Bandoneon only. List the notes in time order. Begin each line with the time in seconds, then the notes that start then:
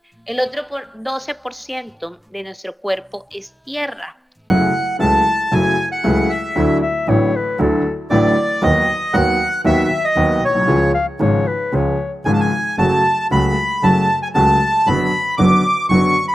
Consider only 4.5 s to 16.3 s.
4.50 F#5
5.00 A5
5.52 G#5
5.92 F#5
6.30 E5
8.10 D5
8.63 D#5
9.13 F#5
9.66 E5
10.05 D#5
10.45 C#5
12.25 G#5
12.34 A5
12.40 G#5
12.78 A5
13.32 B5
13.83 A5
14.22 G#5
14.34 A5
14.87 B5
15.38 D6
15.89 C#6
16.28 B5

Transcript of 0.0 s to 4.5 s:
El otro por 12% de nuestro cuerpo es tierra